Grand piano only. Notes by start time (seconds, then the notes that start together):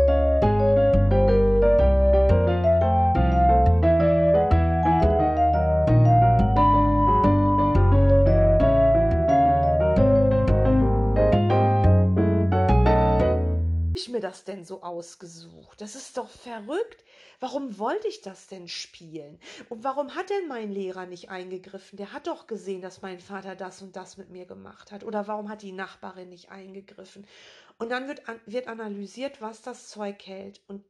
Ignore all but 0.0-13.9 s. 0.08 C#4 C#5 F5
0.42 G#3 G#4 G#5
0.76 C#4 C#5 F5
1.11 G3 G4 G5
1.28 G3 G4 G5
1.62 A#3 A#4 D5
1.79 G3 G4 G5
2.13 G3 G4 G5
2.29 A#3 A#4 C5
2.47 F3 F4 F5
2.81 A3 A4 C5
3.15 F3 F4 F5
3.49 A3 A4 C5
3.82 E3 E4 E5
3.99 E3 E4 E5
4.34 G#3 G#4 B4
4.50 E3 E4 E5
4.85 E3 E4 E5
5.01 G#3 G#4 B4
5.19 D#3 D#4 D#5
5.53 F#3 F#4 A#4
5.87 D#3 D#4 D#5
6.21 F#3 F#4 A#4
6.56 D3 D4 D5
6.73 D3 D4 D5
7.07 F#3 F#4 G#4
7.23 D3 D4 D5
7.58 D3 D4 D5
7.75 F3 F4 G4
7.92 C#3 C#4 C#5
8.26 E3 E4 F#4
8.60 C#3 C#4 C#5
8.94 E3 E4 F#4
9.28 C#3 C#4 C#5
9.45 C#3 C#4 C#5
9.80 F#3 F#4 A#4
9.97 C3 C4 C5
10.31 C3 C4 C5
10.48 D#3 D#4 F#4
10.65 C3 C4 C5
10.81 G3 A#3 C4
11.16 D#4 G#4 C5 D#5
11.32 F4 F5
11.49 G3 A#3 C4 G4 C5 D#5 G5
11.83 D#4 G#4 C5 D#5
12.16 G#3 A3 E4
12.52 F#4 A4 C#5 F#5
12.69 G#4 G#5
12.85 A3 C#4 D#4 A4 D#5 F#5 A5
13.20 F#4 B4 D#5 F#5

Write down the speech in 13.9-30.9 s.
ich mir das denn so ausgesucht? Das ist doch verrückt. Warum wollte ich das denn spielen? Und warum hat denn mein Lehrer nicht eingegriffen? Der hat doch gesehen, dass mein Vater das und das mit mir gemacht hat. Oder warum hat die Nachbarin nicht eingegriffen? Und dann wird, wird analysiert, was das Zeug hält. Und